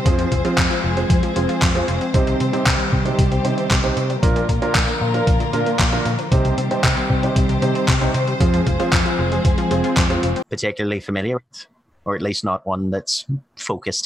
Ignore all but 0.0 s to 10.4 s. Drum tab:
HH |xxxxxx-xxxxxxxxx|xxxxxx-xxxxxxxxx|xxxxxx-xxxxxxxxx|xxxxxx-xxxxxxxxx|
CP |----x-------x---|----x-------x---|----x-------x---|----x-------x---|
BD |o-o-o---o---o---|o---o-o-o---o---|o-o-o---o---o---|o---o-o-o---o---|

HH |xxxxxx-xxxxxxxxx|
CP |----x-------x---|
BD |o-o-o---o---o---|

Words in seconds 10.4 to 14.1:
particularly familiar with, or at least not one that's focused